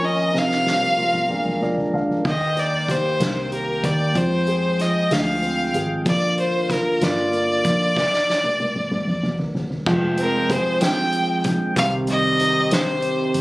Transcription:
0.00 0.30 A#2 medium
0.00 0.36 F3 soft
0.00 1.25 F3 soft
0.00 0.02 C#4 soft
0.00 0.32 C#4 soft
0.00 0.33 C#4 soft
0.00 0.31 F4 soft
0.00 2.21 A#4 medium
0.05 0.39 D#5 medium
0.34 1.27 C3 medium
0.34 1.29 C4 soft
0.34 1.63 F5 medium
0.34 snare soft
0.51 snare soft
0.66 1.28 G3 soft
0.66 snare soft
0.81 high tom soft
0.98 1.29 F4 soft
0.98 high tom medium
1.13 mid tom soft
1.29 2.22 A#2 medium
1.29 2.24 G#3 soft
1.29 2.24 D4 soft
1.29 mid tom medium
1.45 mid tom medium
1.61 2.23 F3 soft
1.61 1.92 D5 soft
1.61 mid tom medium
1.77 floor tom medium
1.93 2.24 D4 soft
1.93 2.23 F5 soft
1.93 floor tom medium
2.09 floor tom medium
2.25 3.16 D#2 medium
2.25 4.13 D#3 soft
2.25 4.12 D#3 medium
2.25 4.14 A#3 soft
2.25 2.61 D#5 medium
2.25 6.02 G5 medium
2.25 kick medium
2.25 crash medium
2.57 3.19 D#4 soft
2.57 2.92 D5 medium
2.57 closed hi-hat soft
2.88 3.50 G4 soft
2.88 3.53 C5 medium
2.88 kick medium
2.88 closed hi-hat medium
3.20 3.80 C2 medium
3.20 3.82 D#4 soft
3.20 snare medium
3.20 closed hi-hat medium
3.51 4.13 G4 soft
3.51 3.86 A#4 medium
3.51 closed hi-hat soft
3.83 4.14 D#2 medium
3.83 4.14 D#4 soft
3.83 4.18 D5 medium
3.83 kick medium
3.83 closed hi-hat medium
4.14 5.07 F2 medium
4.14 6.03 F3 medium
4.14 4.77 F3 medium
4.14 6.04 G#3 soft
4.14 4.82 C5 medium
4.14 kick medium
4.14 closed hi-hat medium
4.47 5.09 G#4 soft
4.47 closed hi-hat soft
4.79 6.02 F3 soft
4.79 5.14 D#5 medium
4.79 snare soft
4.79 closed hi-hat medium
5.11 5.71 D2 medium
5.11 5.73 G#4 soft
5.11 5.83 F5 medium
5.11 snare loud
5.11 closed hi-hat medium
5.42 6.04 C4 soft
5.42 closed hi-hat soft
5.74 6.04 G#1 medium
5.74 6.05 G#4 soft
5.74 closed hi-hat medium
6.05 6.97 A#1 medium
6.05 7.94 D3 medium
6.05 7.94 A#3 soft
6.05 6.67 A#3 medium
6.05 7.94 F4 medium
6.05 6.37 D5 medium
6.05 kick medium
6.05 closed hi-hat medium
6.38 7.00 F4 soft
6.38 6.73 C5 medium
6.38 closed hi-hat soft
6.69 7.31 A#3 medium
6.69 7.05 A#4 medium
6.69 kick medium
6.69 snare soft
6.69 closed hi-hat medium
7.01 7.61 G1 medium
7.01 7.63 F4 medium
7.01 9.24 D5 medium
7.01 snare medium
7.01 closed hi-hat medium
7.33 7.94 A#3 medium
7.33 closed hi-hat soft
7.65 7.95 A#1 medium
7.65 7.95 F4 soft
7.65 kick medium
7.65 closed hi-hat medium
7.97 kick medium
7.97 snare soft
7.97 crash medium
8.14 snare soft
8.29 snare medium
8.44 high tom medium
8.60 high tom medium
8.75 mid tom medium
8.91 mid tom medium
9.07 mid tom medium
9.23 mid tom medium
9.39 floor tom medium
9.55 floor tom medium
9.70 floor tom medium
9.86 11.41 F1 medium
9.86 11.75 F3 medium
9.86 11.73 F3 medium
9.86 11.75 G#3 medium
9.86 11.75 G5 medium
9.86 kick loud
9.86 crash medium
10.17 10.80 C4 medium
10.17 10.53 A#4 medium
10.17 closed hi-hat medium
10.50 11.73 G#4 medium
10.50 10.82 C5 medium
10.50 kick medium
10.50 snare soft
10.50 closed hi-hat medium
10.81 11.73 C4 medium
10.81 11.41 G5 medium
10.81 snare loud
10.81 closed hi-hat medium
11.12 closed hi-hat medium
11.44 11.74 A#1 medium
11.44 kick medium
11.44 closed hi-hat medium
11.76 13.31 C2 loud
11.76 13.40 C3 medium
11.76 13.40 D#3 medium
11.76 13.40 C4 medium
11.76 13.40 G4 medium
11.76 11.92 F5 loud
11.76 kick medium
11.76 closed hi-hat loud
12.07 13.31 G3 medium
12.07 12.75 D#5 loud
12.07 closed hi-hat medium
12.40 13.40 D#4 medium
12.40 closed hi-hat medium
12.71 13.40 G4 medium
12.71 13.40 C5 medium
12.71 snare loud
12.71 closed hi-hat loud
13.02 closed hi-hat medium
13.34 13.40 G1 medium
13.34 closed hi-hat medium

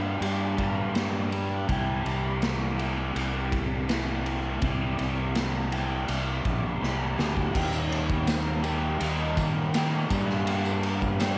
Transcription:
0.00 0.17 G2 medium
0.00 0.55 G2 medium
0.00 0.56 D3 medium
0.00 0.59 G3 medium
0.00 0.56 A#3 medium
0.00 0.58 D4 medium
0.00 0.57 G4 medium
0.21 1.64 G2 medium
0.21 ride medium
0.57 1.31 D3 medium
0.57 1.69 G3 medium
0.57 1.30 A#3 medium
0.57 1.70 D4 medium
0.57 1.72 G4 medium
0.57 kick medium
0.57 ride medium
0.61 1.31 G2 medium
0.95 snare medium
0.95 ride medium
1.32 ride medium
1.68 2.02 C2 medium
1.68 2.82 C3 medium
1.68 2.80 E3 medium
1.68 2.80 G3 loud
1.68 2.79 E4 loud
1.68 kick medium
1.68 ride medium
1.72 2.78 G4 medium
2.05 3.12 C2 medium
2.05 ride medium
2.42 snare loud
2.42 ride medium
2.78 3.88 E3 medium
2.78 3.90 G3 medium
2.78 3.87 E4 medium
2.78 3.92 G4 medium
2.78 ride medium
2.82 3.87 C3 medium
3.16 4.58 C2 medium
3.16 ride medium
3.52 kick medium
3.52 ride medium
3.88 4.60 C3 medium
3.88 4.60 E3 medium
3.88 4.65 G3 medium
3.88 4.61 E4 medium
3.88 4.66 G4 medium
3.88 snare loud
3.88 ride medium
4.26 ride medium
4.62 4.96 C2 medium
4.62 5.70 C3 medium
4.62 5.71 E3 medium
4.62 5.72 G3 medium
4.62 5.72 E4 medium
4.62 kick medium
4.62 ride medium
4.66 5.72 G4 medium
4.99 6.05 C2 medium
4.99 ride medium
5.35 snare medium
5.35 ride medium
5.72 6.81 E3 medium
5.72 6.81 G3 medium
5.72 6.81 E4 medium
5.72 6.80 G4 medium
5.72 ride medium
5.76 6.80 C3 medium
6.08 6.43 C2 medium
6.08 ride medium
6.45 6.78 A#1 medium
6.45 kick medium
6.45 ride medium
6.81 7.15 C2 medium
6.81 7.53 C3 medium
6.81 7.53 E3 medium
6.81 7.53 G3 medium
6.81 7.54 E4 medium
6.81 7.55 G4 medium
6.81 snare soft
7.18 7.52 D2 medium
7.18 snare medium
7.37 kick medium
7.53 8.98 D#2 medium
7.53 8.62 D#3 medium
7.53 8.66 G3 medium
7.53 8.65 A#3 medium
7.53 8.63 D#4 medium
7.53 8.63 G4 loud
7.53 kick loud
7.53 crash medium
7.53 tambourine soft
7.73 tambourine medium
7.92 ride medium
8.10 kick medium
8.10 tambourine soft
8.27 snare loud
8.27 ride medium
8.27 tambourine loud
8.63 9.72 D#3 medium
8.63 9.74 G3 medium
8.63 9.73 A#3 medium
8.63 9.72 D#4 medium
8.63 9.77 G4 medium
8.63 ride medium
8.63 tambourine medium
9.00 9.35 D#2 medium
9.00 ride medium
9.19 tambourine soft
9.37 10.07 D#3 medium
9.37 kick medium
9.37 ride medium
9.37 tambourine medium
9.73 10.08 D#3 medium
9.73 10.11 G3 medium
9.73 10.09 A#3 medium
9.73 10.10 D#4 medium
9.73 10.13 G4 medium
9.73 snare medium
9.73 ride medium
9.73 tambourine loud
9.93 tambourine soft
10.09 11.18 G2 medium
10.09 11.37 G2 medium
10.09 11.18 D3 loud
10.09 11.20 G3 medium
10.09 11.19 A#3 loud
10.09 11.21 D4 medium
10.09 kick loud
10.09 ride medium
10.09 tambourine medium
10.13 11.22 G4 loud
10.30 snare soft
10.47 ride medium
10.47 tambourine soft
10.65 tambourine medium
10.83 ride medium
11.01 kick medium
11.01 tambourine soft
11.19 11.37 G2 medium
11.19 11.37 D3 medium
11.19 11.37 G3 medium
11.19 11.37 A#3 medium
11.19 11.37 D4 medium
11.19 11.37 G4 medium
11.19 snare medium
11.19 ride medium
11.19 tambourine medium

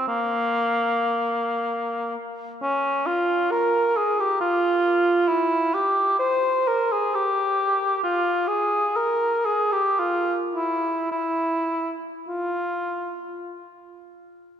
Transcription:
0.07 2.14 A#3 medium
2.62 3.08 C#4 medium
3.06 3.53 F4 medium
3.51 3.98 A#4 medium
3.97 4.21 G#4 medium
4.20 4.40 G4 medium
4.41 5.30 F4 medium
5.28 5.75 E4 medium
5.74 6.18 G4 medium
6.19 6.69 C5 medium
6.67 6.93 A#4 medium
6.92 7.16 G#4 medium
7.15 8.02 G4 medium
8.03 8.49 F4 medium
8.48 8.97 G#4 medium
8.96 9.47 A#4 soft
9.45 9.74 G#4 medium
9.72 10.01 G4 soft
9.99 10.38 F4 soft
10.54 11.10 E4 soft
11.12 11.91 E4 soft
12.28 13.38 F4 soft

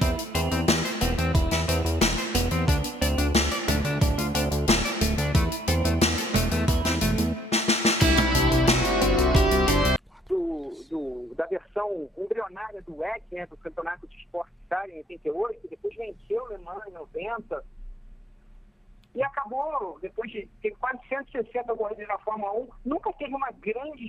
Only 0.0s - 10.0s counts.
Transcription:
0.01 0.16 E2 loud
0.01 0.10 C4 medium
0.01 0.21 E4 medium
0.01 kick loud
0.01 closed hi-hat medium
0.19 closed hi-hat medium
0.35 0.49 E2 medium
0.35 0.55 C4 loud
0.35 0.40 C5 medium
0.35 closed hi-hat medium
0.51 0.66 E2 medium
0.51 0.60 C4 medium
0.51 closed hi-hat medium
0.68 0.82 E2 loud
0.68 snare loud
0.68 closed hi-hat medium
0.85 0.90 C5 medium
0.85 closed hi-hat medium
1.01 1.16 E1 medium
1.01 1.13 B3 medium
1.01 1.10 C4 medium
1.01 closed hi-hat loud
1.18 1.32 E2 medium
1.18 1.31 C4 loud
1.18 closed hi-hat medium
1.35 1.49 E1 loud
1.35 1.55 E4 medium
1.35 kick loud
1.35 closed hi-hat medium
1.51 1.66 E2 medium
1.51 1.60 E4 medium
1.51 snare soft
1.51 closed hi-hat soft
1.68 1.82 E2 medium
1.68 1.80 C4 medium
1.68 1.77 C4 medium
1.68 closed hi-hat medium
1.85 1.99 E2 medium
1.85 closed hi-hat medium
2.01 2.16 E1 loud
2.01 2.07 E4 medium
2.01 snare loud
2.01 closed hi-hat medium
2.18 2.23 C5 medium
2.18 closed hi-hat soft
2.35 2.49 E1 medium
2.35 2.47 B3 medium
2.35 closed hi-hat loud
2.51 2.66 E2 medium
2.51 2.64 C4 loud
2.51 closed hi-hat medium
2.68 2.82 D2 medium
2.68 2.88 D4 medium
2.68 2.76 D4 medium
2.68 kick loud
2.68 closed hi-hat medium
2.84 closed hi-hat medium
3.01 3.16 D2 medium
3.01 3.21 C4 loud
3.01 3.07 D5 medium
3.01 closed hi-hat medium
3.18 3.32 D2 medium
3.18 3.26 D4 medium
3.18 closed hi-hat medium
3.34 3.49 D2 loud
3.34 snare loud
3.34 closed hi-hat medium
3.51 3.57 D5 medium
3.51 closed hi-hat medium
3.68 3.82 D1 medium
3.68 3.80 A3 loud
3.68 3.76 D4 medium
3.68 closed hi-hat medium
3.68 mid tom medium
3.85 3.99 D2 medium
3.85 3.97 D4 medium
3.85 closed hi-hat soft
4.01 4.16 D1 loud
4.01 4.21 D4 medium
4.01 kick loud
4.01 closed hi-hat medium
4.18 4.32 D2 medium
4.18 4.27 F4 medium
4.18 closed hi-hat medium
4.35 4.49 D2 medium
4.35 4.47 C4 medium
4.35 4.43 D4 medium
4.35 closed hi-hat medium
4.51 4.66 D2 medium
4.51 closed hi-hat soft
4.68 4.82 D1 loud
4.68 4.73 F4 medium
4.68 snare loud
4.68 closed hi-hat medium
4.85 4.90 D5 medium
4.85 closed hi-hat medium
5.01 5.16 D1 medium
5.01 5.13 A3 loud
5.01 closed hi-hat medium
5.18 5.32 D2 medium
5.18 5.31 D4 loud
5.18 closed hi-hat medium
5.35 5.49 E2 medium
5.35 5.43 A3 medium
5.35 5.54 E4 medium
5.35 kick loud
5.35 closed hi-hat medium
5.52 closed hi-hat medium
5.68 5.82 E2 medium
5.68 5.88 C4 loud
5.68 5.73 A4 medium
5.68 closed hi-hat loud
5.85 5.99 E2 medium
5.85 5.93 A3 medium
5.85 closed hi-hat medium
6.01 6.16 E2 loud
6.01 snare loud
6.01 closed hi-hat medium
6.18 6.23 A4 medium
6.18 closed hi-hat medium
6.34 6.49 E1 medium
6.34 6.47 A3 loud
6.34 6.43 A3 medium
6.34 closed hi-hat loud
6.34 mid tom medium
6.51 6.66 E2 medium
6.51 6.64 A3 loud
6.51 closed hi-hat medium
6.68 6.82 E2 loud
6.68 6.88 E4 medium
6.68 kick loud
6.68 closed hi-hat medium
6.85 6.99 E2 medium
6.85 6.93 C4 medium
6.85 snare soft
6.85 closed hi-hat medium
7.01 7.16 E1 medium
7.01 7.21 A3 medium
7.01 7.10 A3 medium
7.01 closed hi-hat loud
7.18 7.32 E2 medium
7.18 closed hi-hat medium
7.52 snare medium
7.68 snare medium
7.85 snare medium
8.01 8.16 C2 loud
8.01 8.98 G3 medium
8.01 8.98 C4 medium
8.01 8.98 D4 medium
8.01 8.68 E4 medium
8.01 8.21 E4 medium
8.01 8.98 E4 medium
8.01 8.68 E4 loud
8.01 8.98 G4 loud
8.01 9.96 C5 medium
8.01 9.96 D5 medium
8.01 9.96 E5 medium
8.01 9.96 D6 medium
8.01 kick loud
8.01 closed hi-hat medium
8.01 crash loud
8.01 sub drop medium
8.17 closed hi-hat medium
8.17 mid tom loud
8.35 8.49 C2 medium
8.35 8.55 D4 loud
8.35 closed hi-hat loud
8.52 8.66 C2 medium
8.52 closed hi-hat medium
8.67 8.82 C2 loud
8.67 9.35 F#4 medium
8.67 9.34 F#4 loud
8.67 snare loud
8.67 closed hi-hat medium
8.85 closed hi-hat medium
9.01 9.16 G1 medium
9.01 9.64 G3 loud
9.01 9.13 C4 loud
9.01 9.64 C4 medium
9.01 9.64 D4 medium
9.01 9.64 E4 medium
9.01 closed hi-hat loud
9.18 9.32 C2 medium
9.18 closed hi-hat medium
9.35 9.49 G1 loud
9.35 9.55 E4 medium
9.35 9.69 G4 loud
9.35 9.68 G4 loud
9.35 kick loud
9.35 closed hi-hat medium
9.51 9.66 C2 medium
9.51 closed hi-hat medium
9.68 9.82 G1 loud
9.68 9.96 G3 medium
9.68 9.96 C4 medium
9.68 9.80 D4 medium
9.68 9.96 D4 medium
9.68 9.96 E4 medium
9.68 9.96 G4 loud
9.68 9.96 C5 loud
9.68 closed hi-hat loud
9.85 9.96 C2 medium
9.85 closed hi-hat medium

